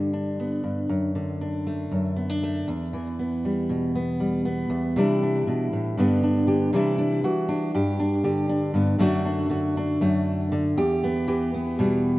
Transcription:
Already playing: G2 D3 G3 D4
0.13 D4
0.40 B3
0.64 G2
0.89 F#2
1.15 D3
1.41 D4
1.67 A3
1.91 F#2
2.16 B3
2.30 D4
2.43 A3
2.68 E2
2.93 E3
3.19 B3
3.45 G3
3.69 B2
3.95 B3
4.20 G3
4.45 B3
4.70 E2
4.96 C3 E3 G3 D4 E4
5.23 D4
5.47 B2
5.73 A2
5.97 G2 D3 B3 D4 G4
6.24 D4
6.47 D3 G4
6.73 C3 E3 G3 D4 E4
6.98 D4
7.24 E3 F#4
7.49 D4
7.74 G2 G4
8.00 D4
8.24 D3 G4
8.49 D4
8.74 G2 B3
8.98 F#2 D3 A3 D4 F#4
9.25 D4
9.50 D3 F#4
9.77 D4
10.01 F#2 A3
10.52 D3
10.77 E2 G4
11.04 B3
11.28 E3 G4
11.54 B3
11.79 B2 G3

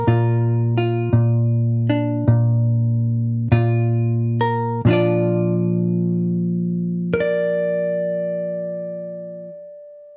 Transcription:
Already playing: F3 A#4
0.07 A#2 F4
0.78 F4
1.13 A#2
1.90 D4
2.28 A#2
3.52 A#2 F4
4.41 A#4
4.85 A#2 F3 D4
4.90 F4 D5
7.14 A#4
7.20 D5

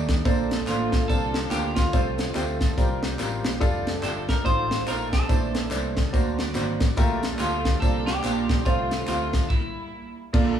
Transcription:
Already playing: D#2 D#3 A3 D4 G4 D5
0.09 kick, snare, closed hi-hat, tambourine
0.25 A#1 A#2 D3 A3 A#3 C4 D4 A4 C5, kick, closed hi-hat, tambourine
0.51 snare, closed hi-hat, tambourine
0.67 A1 A3 A#3 D4 F4 A4 C5, clap, closed hi-hat, tambourine
0.92 kick, snare, closed hi-hat, tambourine
1.08 C2 C3 D3 A#3 C4 D4 F4 A4 C5, kick, closed hi-hat, tambourine
1.34 snare, closed hi-hat, tambourine
1.50 D2 A#3 D4 F4 G4 A#4, clap, closed hi-hat, tambourine
1.75 A3 C4 F4, kick, snare, closed hi-hat, tambourine
1.93 C2 C3 F3 A3 C4 F4 G#4 C5, kick, closed hi-hat, tambourine
2.00 A4
2.18 snare, closed hi-hat, tambourine
2.35 D2 A3 C4 F4 G4, clap, closed hi-hat, tambourine
2.61 kick, snare, closed hi-hat, tambourine
2.77 C2 C3 F3 G3 A#3 C4 F4 G4 A#4, kick, closed hi-hat, tambourine
3.03 snare, closed hi-hat, tambourine
3.19 A1 G3 C4 F4 A#4 C5, clap, closed hi-hat, tambourine
3.44 A#1, snare, closed hi-hat, tambourine
3.60 F1 F3 G3 A3 D4 F4 G4 A4, kick, closed hi-hat, tambourine
3.87 snare, closed hi-hat, tambourine
4.03 G1 G3 D4 F4 G4 A4, clap, closed hi-hat, tambourine
4.29 A#4, kick, snare, closed hi-hat, tambourine
4.45 A1 A2 F3 A3 C4 D#4 F4 G#4 C5, kick, closed hi-hat, tambourine
4.52 A4
4.71 snare, closed hi-hat, tambourine
4.87 A#1 A3 D#4 F4 A#4 C5, clap, closed hi-hat, tambourine
5.12 C4 D4 A4, kick, snare, closed hi-hat, tambourine
5.29 A#1 A#2 E3 A3 C4 D4 E4 A4 C5, kick, closed hi-hat, tambourine
5.55 snare, closed hi-hat, tambourine
5.71 C2 A3 D4 E4 C5, clap, closed hi-hat, tambourine
5.97 kick, snare, closed hi-hat, tambourine
6.13 D2 D3 F#3 A#3 C4 D4 F#4 A#4 C5, kick, closed hi-hat, tambourine
6.38 F#4 D5, snare, closed hi-hat, tambourine
6.55 G#1 A#3 D4 F#4 A#4 C5 F#5, clap, closed hi-hat, tambourine
6.80 A1 F#4 D5, kick, snare, closed hi-hat, tambourine
6.97 A#1 A#2 G3 A3 F4 G4 A4 A#4, kick, closed hi-hat, tambourine
7.03 A3
7.23 snare, closed hi-hat, tambourine
7.39 D2 A3 D4 F4 G4 A4, clap, closed hi-hat, tambourine
7.65 kick, snare, closed hi-hat, tambourine
7.80 C2 C3 F3 A#3 C4 D4 F4 A4 A#4 C5, kick, closed hi-hat, tambourine
8.06 A#3 D4 G4, snare, closed hi-hat, tambourine
8.24 A#1 A#3 D4 F4 C5, clap, closed hi-hat, tambourine
8.49 B1, kick, snare, closed hi-hat, tambourine
8.65 C2 C3 F3 A3 C4 F4 A4 C5, kick, closed hi-hat, tambourine
8.91 snare, closed hi-hat, tambourine
9.07 D2 A3 C4 F4 G4, clap, closed hi-hat, tambourine
9.33 kick, snare, closed hi-hat, tambourine
9.49 G3 A#3 E4, kick, crash
10.33 A#1 A#2 F3 A3 A#3 D4 F4 A4 D5, kick, crash

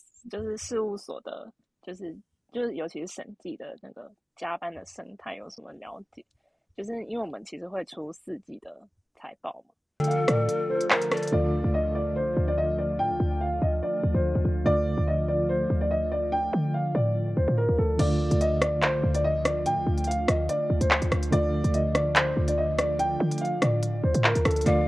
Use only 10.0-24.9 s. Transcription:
Already playing: D3 F3 A3 F4 A4 D5
10.04 F5, closed hi-hat
10.11 closed hi-hat
10.28 A2 D5, cross-stick, closed hi-hat
10.49 closed hi-hat
10.70 C5
10.81 closed hi-hat
10.91 A#4 C5, clap
11.02 closed hi-hat
11.12 A4 D5, cross-stick, closed hi-hat
11.17 closed hi-hat
11.23 closed hi-hat
11.28 D3, closed hi-hat
11.32 D2 D3 F3 A3 F4 D5
11.64 D2
11.74 D#5
11.95 D5
12.16 C2 C5
12.36 D2
12.48 D5
12.58 D#5
12.78 D5
12.99 A2 G5
13.10 D2
13.20 D2
13.41 F5
13.62 D2 D#5
13.82 D5
14.03 D2
14.14 D2 C5
14.35 D2
14.45 D2
14.64 D2 D3 A3 F4 D5
14.98 D2
15.08 D#5
15.28 D5
15.49 C5
15.70 D2
15.81 D5
15.91 D#5
16.12 D5
16.32 G5
16.53 D3
16.74 F5
16.95 A2 D5
17.37 D2 C5
17.48 A2
17.57 A#4
17.69 D2
17.78 D2 A4
17.97 D2 D3 F3 A3 F4 D5, closed hi-hat, crash
18.31 D2, closed hi-hat
18.41 D#5, closed hi-hat
18.62 D5, cross-stick, closed hi-hat
18.82 C2 C5, clap, closed hi-hat
19.03 D2
19.14 D5, closed hi-hat
19.24 D#5
19.45 D5, cross-stick, closed hi-hat
19.66 A2 G5, closed hi-hat
19.77 D2
19.87 D2
19.98 closed hi-hat
20.04 F5, closed hi-hat
20.11 closed hi-hat
20.28 D2 D#5, cross-stick, closed hi-hat
20.49 D5, closed hi-hat
20.70 D2
20.81 D2 C5, closed hi-hat
20.91 clap
21.02 D2, closed hi-hat
21.12 D2, cross-stick, closed hi-hat
21.23 closed hi-hat
21.31 D2 D3 A3 F4 D5, closed hi-hat
21.64 D2, closed hi-hat
21.74 D#5, closed hi-hat
21.95 D5, cross-stick, closed hi-hat
22.16 C5, clap, closed hi-hat
22.37 D2
22.48 D5, closed hi-hat
22.58 D#5
22.78 D5, cross-stick, closed hi-hat
22.99 G5, closed hi-hat
23.20 D3
23.31 closed hi-hat
23.38 F5, closed hi-hat
23.45 closed hi-hat
23.62 A2 D5, cross-stick, closed hi-hat
23.83 closed hi-hat
24.03 D2 C5
24.14 A2, closed hi-hat
24.24 A#4, clap
24.35 D2, closed hi-hat
24.45 D2 A4, cross-stick, closed hi-hat
24.51 closed hi-hat
24.56 closed hi-hat
24.61 D3, closed hi-hat
24.65 D2 A3 F4 D5 F5, closed hi-hat

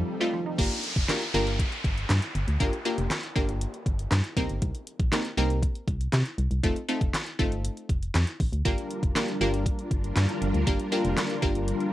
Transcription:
Already playing: F3 C4 D#4 A4, swell
0.20 A3 C4 D#4 F4
0.33 F3
0.46 D#4
0.58 G1 A#3 D4 F4 G4 A#4, kick, closed hi-hat, crash, downlifter
0.71 closed hi-hat
0.84 closed hi-hat
0.96 F1, kick, closed hi-hat
1.08 A#3 D4 F4 G4 A#4, snare, clap, closed hi-hat
1.21 closed hi-hat
1.34 G1 A#3 D4 F4 G4 A#4, closed hi-hat
1.47 closed hi-hat
1.59 kick, closed hi-hat
1.72 closed hi-hat
1.84 G1, kick, closed hi-hat
1.98 closed hi-hat
2.09 G2, snare, clap, closed hi-hat
2.22 closed hi-hat
2.35 G1, closed hi-hat
2.48 D2, closed hi-hat
2.60 G1 A#3 D4 F4 G4 A#4, kick, closed hi-hat
2.73 closed hi-hat
2.85 A#3 D4 F4 G4 A#4, closed hi-hat
2.98 F1, closed hi-hat
3.10 snare, clap, closed hi-hat
3.23 closed hi-hat
3.36 G1 A#3 D4 F4 G4 A#4, kick, closed hi-hat
3.49 closed hi-hat
3.61 closed hi-hat
3.74 closed hi-hat
3.86 G1, kick, closed hi-hat
3.99 closed hi-hat
4.11 G2, snare, clap, closed hi-hat
4.24 closed hi-hat
4.36 C2 A#3 C4 D#4 G4 A#4, kick, closed hi-hat
4.49 G1, closed hi-hat
4.62 C2, kick, closed hi-hat
4.75 closed hi-hat
4.87 closed hi-hat
4.99 A#1, kick, closed hi-hat
5.12 A#3 C4 D#4 G4 A#4, snare, clap, closed hi-hat
5.25 closed hi-hat
5.37 C2 A#3 C4 D#4 G4 A#4, closed hi-hat
5.50 closed hi-hat
5.63 kick, closed hi-hat
5.75 closed hi-hat
5.88 C2, kick, closed hi-hat
6.01 closed hi-hat
6.12 C3, snare, clap, closed hi-hat
6.25 closed hi-hat
6.38 C2, closed hi-hat
6.51 C2, closed hi-hat
6.63 F1 A3 C4 D#4 F4 A4, kick, closed hi-hat
6.76 closed hi-hat
6.88 A3 C4 D#4 F4 A4, closed hi-hat
7.01 F1, kick, closed hi-hat
7.14 snare, clap, closed hi-hat
7.27 closed hi-hat
7.39 G1 A3 C4 D#4 F4 A4, kick, closed hi-hat
7.52 closed hi-hat
7.65 closed hi-hat
7.77 closed hi-hat
7.89 F1, kick, closed hi-hat
8.03 closed hi-hat
8.14 F2, snare, clap, closed hi-hat
8.27 closed hi-hat
8.40 A1, kick, open hi-hat
8.53 D2, closed hi-hat
8.65 G1 G3 A#3 D4 F4 G4 A#4, kick, closed hi-hat
8.78 closed hi-hat
8.91 closed hi-hat
9.03 F1, kick, closed hi-hat
9.15 A#3 D4 F4 G4 A#4, snare, clap, closed hi-hat
9.28 closed hi-hat
9.41 G1 A#3 D4 F4 G4 A#4, closed hi-hat
9.54 closed hi-hat
9.66 kick, closed hi-hat
9.79 closed hi-hat
9.91 G1, kick, closed hi-hat
10.04 closed hi-hat
10.16 G2, snare, clap, closed hi-hat
10.29 closed hi-hat
10.42 G1, closed hi-hat
10.54 D2, closed hi-hat
10.67 G1 A#3 D4 F4 G4 A#4, kick, closed hi-hat
10.80 closed hi-hat
10.92 A#3 D4 F4 G4 A#4, closed hi-hat
11.05 F1, closed hi-hat
11.17 snare, clap, closed hi-hat
11.30 closed hi-hat
11.42 G1 A#3 D4 F4 G4 A#4, kick, closed hi-hat
11.55 closed hi-hat
11.68 closed hi-hat
11.80 closed hi-hat

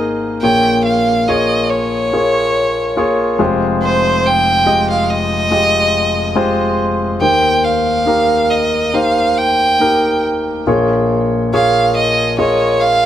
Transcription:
Already playing: G#1 G#2 A#3 D#4 G#4 A#4 C5
0.42 A#1 A#2 A#3 F4 G#4 C#5 G5
0.85 F5
1.28 A#3 F4 G#4 C#5 D#5
1.70 C#5
2.13 A#3 F4 G#4 C#5
2.96 A#3 F4 G#4 C#5
3.39 F1 F2 G#3 F4 G4 C5
3.83 C5
4.27 G5
4.66 G#3 F4 G4 D#5
4.90 F5
5.11 D#5
5.51 G#3 F4 G4 D#5
6.35 G#3 F4 G4 C5
7.21 D#2 D#3 A#3 D#4 G4 C5 G5
7.65 F5
8.06 A#3 D#4 G4 A#4
8.51 D#5
8.93 A#3 D#4 G4 C5 F5
9.38 G5
9.79 A#3 D#4 G4 A#4
10.67 A#1 A#2 A#3 F4 G#4 C#5
11.53 A#3 F4 G#4 C#5 F5
11.97 D#5
12.38 A#3 F4 G#4 C#5 D#5
12.81 F5

